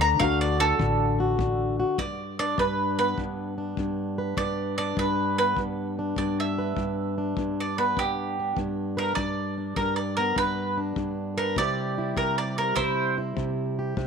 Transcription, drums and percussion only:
0.20 kick medium
0.79 kick medium
1.39 kick medium
1.98 kick medium
2.58 kick medium
3.18 kick medium
3.77 kick medium
4.37 kick medium
4.97 kick medium
5.57 kick medium
6.16 kick medium
6.77 kick medium
7.37 kick medium
7.97 kick medium
8.57 kick medium
9.17 kick medium
9.76 kick medium
10.36 kick medium
10.96 kick medium
11.56 kick medium
12.17 kick medium
12.77 kick medium
13.37 kick medium
13.97 kick medium

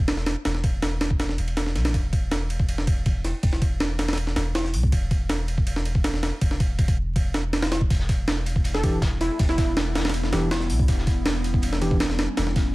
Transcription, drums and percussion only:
0.08 snare loud
0.08 ride medium
0.17 snare soft
0.26 snare loud
0.26 ride medium
0.45 snare loud
0.45 ride medium
0.55 snare soft
0.64 kick medium
0.64 ride medium
0.82 snare loud
0.82 ride medium
1.01 snare loud
1.01 ride medium
1.10 kick medium
1.20 snare loud
1.20 ride medium
1.29 snare soft
1.38 ride medium
1.48 ride soft
1.57 snare loud
1.57 ride medium
1.66 snare soft
1.76 snare soft
1.76 ride medium
1.85 snare loud
1.85 ride medium
1.94 kick loud
1.94 ride medium
2.13 kick medium
2.13 ride medium
2.31 snare loud
2.31 ride medium
2.50 ride medium
2.60 kick medium
2.69 ride medium
2.78 snare medium
2.87 kick medium
2.87 ride medium
3.06 kick medium
3.06 ride medium
3.24 snare soft
3.24 ride medium
3.43 kick loud
3.43 ride medium
3.53 snare soft
3.62 kick medium
3.62 ride medium
3.80 snare loud
3.80 ride medium
3.99 snare loud
3.99 ride medium
4.08 snare medium
4.08 ride medium
4.13 snare medium
4.13 ride medium
4.18 ride medium
4.27 snare soft
4.36 snare loud
4.36 ride medium
4.55 snare loud
4.55 ride medium
4.64 snare soft
4.74 open hi-hat medium
4.83 kick medium
4.92 kick loud
4.92 ride medium
5.11 kick medium
5.11 ride medium
5.30 snare loud
5.30 ride medium
5.48 ride medium
5.58 kick medium
5.67 ride medium
5.76 snare medium
5.85 ride medium
5.95 kick medium
6.04 snare loud
6.04 ride medium
6.14 snare soft
6.23 snare loud
6.23 ride medium
6.41 kick loud
6.41 ride medium
6.51 snare soft
6.60 kick loud
6.60 ride medium
6.79 kick medium
6.79 ride medium
6.88 kick medium
6.88 ride medium
7.16 kick medium
7.16 ride medium
7.34 snare loud
7.34 ride medium
7.53 snare loud
7.53 ride medium
7.62 snare loud
7.62 ride medium
7.72 snare loud
7.72 ride medium
7.81 kick medium
7.90 kick loud
7.90 closed hi-hat medium
7.90 ride medium
8.00 snare soft
8.09 kick medium
8.09 closed hi-hat medium
8.09 ride medium
8.28 snare loud
8.28 closed hi-hat medium
8.28 ride medium
8.46 closed hi-hat medium
8.46 ride medium
8.56 kick medium
8.64 closed hi-hat medium
8.64 ride medium
8.74 snare medium
8.84 kick medium
8.84 closed hi-hat medium
8.84 ride medium
9.02 kick medium
9.02 snare loud
9.02 closed hi-hat medium
9.02 ride medium
9.21 snare soft
9.21 closed hi-hat medium
9.21 ride medium
9.39 kick loud
9.39 closed hi-hat medium
9.39 ride medium
9.49 snare soft
9.58 kick medium
9.58 snare soft
9.58 closed hi-hat medium
9.58 ride medium
9.77 snare loud
9.77 closed hi-hat medium
9.77 ride medium
9.95 snare loud
9.95 snare medium
9.95 closed hi-hat medium
9.95 ride medium
10.00 snare medium
10.00 closed hi-hat medium
10.05 snare medium
10.05 snare loud
10.05 closed hi-hat medium
10.05 ride medium
10.09 snare medium
10.09 ride medium
10.14 closed hi-hat medium
10.14 ride medium
10.23 snare soft
10.33 snare loud
10.33 closed hi-hat medium
10.33 ride medium
10.51 snare loud
10.51 closed hi-hat medium
10.51 ride medium
10.61 snare soft
10.70 closed hi-hat medium
10.70 open hi-hat medium
10.79 kick medium
10.88 kick loud
10.88 closed hi-hat medium
10.88 ride medium
10.98 snare soft
11.07 kick medium
11.07 closed hi-hat medium
11.07 ride medium
11.26 snare loud
11.26 closed hi-hat medium
11.26 ride medium
11.44 closed hi-hat medium
11.44 ride medium
11.54 kick medium
11.62 closed hi-hat medium
11.62 ride medium
11.73 snare medium
11.82 closed hi-hat medium
11.82 ride medium
11.91 kick medium
12.00 snare loud
12.00 closed hi-hat medium
12.00 ride medium
12.10 snare soft
12.19 snare loud
12.19 closed hi-hat medium
12.19 ride medium
12.37 snare loud
12.37 closed hi-hat medium
12.37 ride medium
12.47 snare soft
12.56 kick loud
12.56 snare soft
12.56 closed hi-hat medium
12.56 ride medium

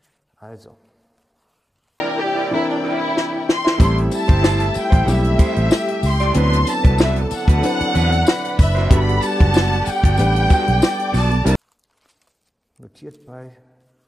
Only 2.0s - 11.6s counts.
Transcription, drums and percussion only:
3.17 snare medium
3.49 snare medium
3.67 snare medium
3.80 kick loud
3.80 closed hi-hat medium
3.80 tambourine soft
3.98 closed hi-hat medium
4.11 closed hi-hat medium
4.11 tambourine soft
4.28 kick medium
4.28 closed hi-hat soft
4.44 snare loud
4.44 tambourine medium
4.60 closed hi-hat medium
4.74 closed hi-hat medium
4.74 tambourine soft
4.92 kick medium
4.92 closed hi-hat medium
5.08 closed hi-hat medium
5.08 tambourine medium
5.24 closed hi-hat soft
5.39 kick medium
5.39 closed hi-hat medium
5.39 tambourine soft
5.56 closed hi-hat medium
5.71 snare loud
5.71 tambourine medium
5.88 closed hi-hat medium
6.03 open hi-hat medium
6.03 tambourine soft
6.20 snare soft
6.20 closed hi-hat soft
6.34 closed hi-hat medium
6.53 closed hi-hat medium
6.67 closed hi-hat medium
6.67 tambourine soft
6.84 kick medium
6.84 closed hi-hat soft
6.98 snare loud
6.98 tambourine medium
7.16 closed hi-hat medium
7.31 closed hi-hat medium
7.31 tambourine soft
7.48 kick medium
7.48 closed hi-hat medium
7.63 closed hi-hat medium
7.63 tambourine soft
7.80 closed hi-hat soft
7.95 closed hi-hat medium
7.95 tambourine soft
8.12 closed hi-hat medium
8.27 snare loud
8.27 tambourine medium
8.45 closed hi-hat medium
8.59 kick medium
8.59 open hi-hat medium
8.59 tambourine soft
8.77 snare soft
8.77 closed hi-hat soft
8.91 kick loud
8.91 closed hi-hat medium
9.09 closed hi-hat medium
9.22 closed hi-hat medium
9.22 tambourine soft
9.40 kick medium
9.40 closed hi-hat soft
9.54 snare loud
9.54 tambourine medium
9.72 closed hi-hat medium
9.86 closed hi-hat medium
9.86 tambourine soft
10.04 kick medium
10.04 closed hi-hat medium
10.17 closed hi-hat medium
10.17 tambourine soft
10.36 closed hi-hat medium
10.50 kick medium
10.50 closed hi-hat medium
10.50 tambourine soft
10.68 closed hi-hat medium
10.82 snare loud
10.82 tambourine medium
10.99 closed hi-hat medium
11.14 snare soft
11.14 open hi-hat medium
11.14 tambourine soft
11.31 closed hi-hat soft
11.46 closed hi-hat loud
11.46 tambourine soft

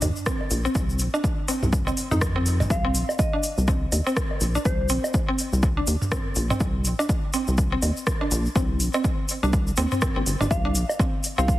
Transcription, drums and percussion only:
0.01 mid tom medium
0.01 open hi-hat medium
0.01 low woodblock medium
0.01 shaker medium
0.16 shaker soft
0.26 kick loud
0.26 cross-stick loud
0.26 shaker medium
0.41 low woodblock medium
0.51 open hi-hat medium
0.51 shaker medium
0.65 shaker soft
0.75 kick loud
0.75 shaker soft
0.90 shaker soft
0.99 open hi-hat medium
0.99 shaker medium
1.14 low woodblock medium
1.14 shaker soft
1.24 kick loud
1.24 shaker soft
1.48 open hi-hat medium
1.48 shaker loud
1.63 mid tom medium
1.63 shaker soft
1.73 kick loud
1.73 shaker medium
1.87 low woodblock medium
1.87 shaker soft
1.97 open hi-hat medium
1.97 shaker medium
2.11 mid tom medium
2.11 shaker soft
2.21 kick loud
2.21 cross-stick loud
2.21 shaker medium
2.46 open hi-hat medium
2.46 shaker medium
2.60 mid tom medium
2.60 low woodblock medium
2.60 shaker soft
2.70 kick loud
2.70 shaker medium
2.95 open hi-hat medium
2.95 shaker loud
3.09 low woodblock medium
3.09 shaker soft
3.19 kick loud
3.19 shaker medium
3.43 open hi-hat medium
3.43 shaker loud
3.58 shaker soft
3.68 kick loud
3.68 shaker medium
3.92 open hi-hat loud
3.92 low woodblock medium
3.92 shaker medium
4.07 shaker soft
4.17 kick loud
4.17 cross-stick loud
4.17 shaker medium
4.31 low woodblock medium
4.41 open hi-hat loud
4.41 shaker medium
4.55 shaker soft
4.65 kick loud
4.65 shaker soft
4.89 open hi-hat loud
4.89 shaker loud
5.04 low woodblock medium
5.04 shaker soft
5.14 kick loud
5.14 shaker medium
5.38 open hi-hat loud
5.38 shaker medium
5.53 shaker soft
5.63 kick loud
5.63 shaker soft
5.87 open hi-hat loud
5.87 shaker loud
6.02 mid tom medium
6.02 shaker soft
6.12 kick loud
6.12 cross-stick loud
6.12 shaker medium
6.35 open hi-hat loud
6.35 shaker medium
6.50 mid tom loud
6.50 low woodblock medium
6.50 shaker soft
6.60 kick loud
6.60 shaker medium
6.85 open hi-hat loud
6.85 shaker loud
6.99 low woodblock medium
6.99 shaker soft
7.09 kick loud
7.09 shaker medium
7.33 open hi-hat loud
7.33 shaker medium
7.47 shaker soft
7.58 kick loud
7.58 shaker medium
7.82 open hi-hat loud
7.82 low woodblock medium
7.82 shaker loud
7.97 shaker soft
8.07 kick loud
8.07 cross-stick loud
8.07 shaker medium
8.21 low woodblock medium
8.31 open hi-hat loud
8.31 shaker loud
8.45 shaker soft
8.56 kick loud
8.56 shaker medium
8.80 open hi-hat loud
8.80 shaker medium
8.93 low woodblock medium
8.93 shaker soft
9.04 kick loud
9.04 shaker medium
9.29 open hi-hat medium
9.29 shaker loud
9.43 shaker soft
9.53 kick loud
9.53 shaker soft
9.67 shaker soft
9.77 open hi-hat loud
9.77 shaker medium
9.91 mid tom medium
9.91 shaker soft
10.02 kick loud
10.02 cross-stick loud
10.02 shaker medium
10.26 open hi-hat loud
10.26 shaker loud
10.41 mid tom medium
10.41 low woodblock medium
10.41 shaker soft
10.51 kick loud
10.51 shaker medium
10.75 open hi-hat loud
10.75 shaker medium
10.89 low woodblock medium
10.89 shaker soft
10.99 kick loud
10.99 shaker medium
11.24 open hi-hat medium
11.24 shaker medium
11.39 shaker soft
11.48 kick loud
11.48 shaker soft

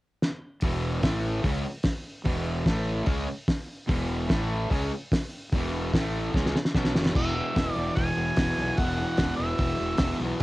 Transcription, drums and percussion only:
0.22 snare medium
0.61 kick loud
0.61 open hi-hat medium
1.03 kick loud
1.03 snare loud
1.03 open hi-hat medium
1.44 kick loud
1.44 open hi-hat medium
1.83 kick loud
1.83 snare loud
1.83 open hi-hat soft
2.25 kick loud
2.25 open hi-hat soft
2.66 kick medium
2.66 snare loud
2.66 open hi-hat soft
3.06 kick loud
3.06 open hi-hat soft
3.48 kick loud
3.48 snare loud
3.48 open hi-hat soft
3.89 kick loud
3.89 open hi-hat soft
4.29 kick loud
4.29 snare loud
4.29 open hi-hat soft
4.71 kick medium
4.71 open hi-hat soft
5.12 kick loud
5.12 snare loud
5.12 open hi-hat medium
5.52 kick loud
5.52 open hi-hat medium
5.94 kick loud
5.94 snare loud
5.94 open hi-hat soft
6.34 kick loud
6.34 snare medium
6.46 snare medium
6.56 snare medium
6.65 snare medium
6.75 kick loud
6.75 snare medium
6.85 snare medium
6.95 snare medium
7.06 snare medium
7.15 kick loud
7.15 crash loud
7.56 kick medium
7.56 snare loud
7.56 open hi-hat soft
7.96 kick loud
7.96 open hi-hat medium
8.36 kick loud
8.36 snare loud
8.36 open hi-hat medium
8.77 kick loud
8.77 open hi-hat medium
9.17 kick medium
9.17 snare medium
9.17 open hi-hat medium
9.58 kick loud
9.58 open hi-hat medium
9.98 kick loud
9.98 snare loud
9.98 open hi-hat soft

